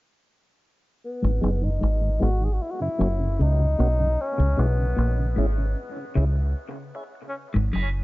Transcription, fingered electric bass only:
1.24 G#1
1.43 F#1
1.83 G#1
2.22 G#1
3.01 F#1
3.40 C#2
3.80 B1
4.40 C#2
4.59 B1
4.98 A#1
5.38 G#1
6.17 C#2
7.56 G#1
7.75 F#1

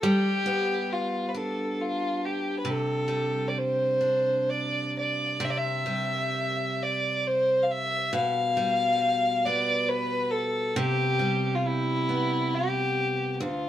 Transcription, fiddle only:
0.03 G4
0.93 F4
1.28 B4
1.36 A4
1.81 F4
2.25 G4
2.59 B4
2.69 A4
3.48 D5
3.57 C5
4.49 D5
4.99 D5
5.44 E5
5.50 D5
5.57 E5
6.83 D5
7.27 C5
7.63 F5
7.71 E5
8.14 F5
9.45 D5
9.89 B4
10.31 A4
10.76 G4
11.55 F4
11.66 E4
12.54 G4
13.34 G4
13.42 F4

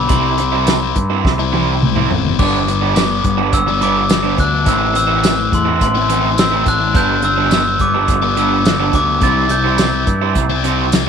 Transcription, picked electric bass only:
0.10 C2
0.96 G2
1.24 C2
2.11 A1
2.24 G1
2.39 G1
3.24 G1
3.53 G1
4.38 D2
4.67 A1
5.52 E2
5.81 A1
6.66 A1
6.95 G1
7.80 G1
8.08 G1
8.93 D2
9.22 C2
10.07 G2
10.36 C2

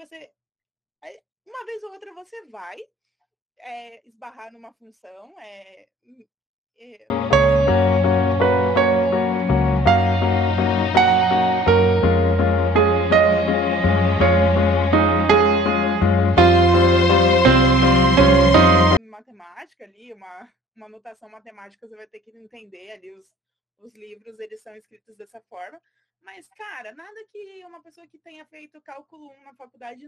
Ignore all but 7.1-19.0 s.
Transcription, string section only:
Already playing: A#2 G#3 C#4
7.67 F#3
9.86 D#4
12.04 F3 G#3 C#4
16.37 F3 G3 C5
18.55 A#3

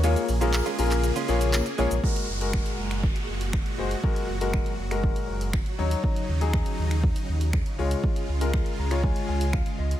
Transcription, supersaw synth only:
0.04 C#3 A#3 G#4
2.04 A#2 G#3 F#4
4.04 F#3
5.79 C#3 D#4
7.79 G#3 F4

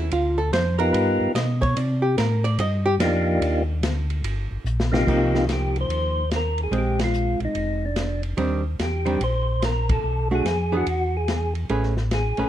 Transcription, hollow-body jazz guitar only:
Already playing: E4
0.13 F4
0.38 A4
0.53 C5
0.79 A#4
0.93 B4
1.35 D#5
1.62 C#5
1.77 D5
2.02 G4
2.18 A#4
2.44 D5
2.60 D#5
2.86 G4
5.07 F3 A#3 D#4
6.72 G#3 C4
8.37 D#3 G3 C4 D4
9.05 D#3 G3 C4 D4
10.31 A3 D4 F#4
10.72 E3 B3 D4 G#4
11.70 A3 C#4 G#4 B4
12.38 A3 C#4 G#4 B4

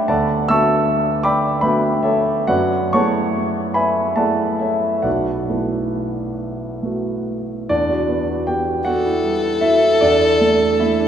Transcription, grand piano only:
Already playing: A3 B3 D4 G4 B4 C#5 D5 E5 F#5 G5 A5 B5 C#6 D6 E6
0.08 D2 A4 D5 F#5 A5
0.48 A3 B3 D4 F#4 E5 A5 C#6 E6
1.23 D5 G5 B5 D6
1.61 A3 B3 D4 F#4 B4 E5 G5 B5
2.03 A4 C#5 E5
2.47 F#2 F#4 B4 D5 F#5
2.93 A3 B3 E4 G#4 C#5 F#5 A5 C#6
3.74 B4 E5 G#5 B5
4.16 A3 B3 E4 G#4 A4 D5 F#5 A5
4.59 A4 C#5 E5
5.02 B1 F#4 B4 D5 F#5
5.49 A3 B3 E4 F#4
6.83 A3 B3 E4 F#4
7.69 E2 D4 D5
7.89 F#4
8.08 B3
8.29 F#4
8.47 B3 G4 G5
8.66 F#4
8.85 B3 F#4 F#5
9.05 E4
9.24 G3
9.44 E4
9.61 E4 F#4 E5
9.80 E4
10.01 E2 D4 D5
10.21 D4
10.41 A3
10.60 D4
10.80 A3 E4 E5
11.00 D4

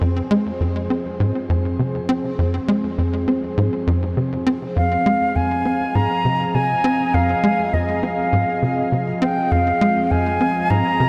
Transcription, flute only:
4.76 F5
5.36 G#5
5.95 A#5
6.55 G#5
7.14 F5
7.74 D#5
8.03 F5
9.22 G5
9.51 F5
10.11 G#5
10.70 A#5

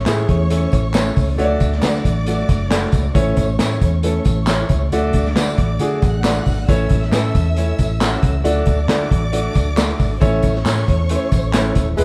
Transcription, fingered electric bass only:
0.07 A2
0.29 E2
0.73 A1
1.17 C#2
1.38 D2
1.61 D2
1.83 D3
2.05 A1
2.49 F#1
2.93 C#2
3.15 A1
3.37 A1
3.59 A2
3.81 E2
4.26 A1
4.70 C#2
4.91 D2
5.14 D2
5.35 D3
5.58 A1
5.80 D3
6.03 A1
6.46 G#1
6.68 A1
6.91 A1
7.12 A2
7.35 E2
7.79 A1
8.23 C#2
8.45 D2
8.67 D2
8.88 D3
9.11 A1
9.55 D2
9.99 G#1
10.22 A1
10.43 A1
10.65 A2
10.88 E2
11.32 A1
11.43 A1
11.76 D#1
11.99 E1

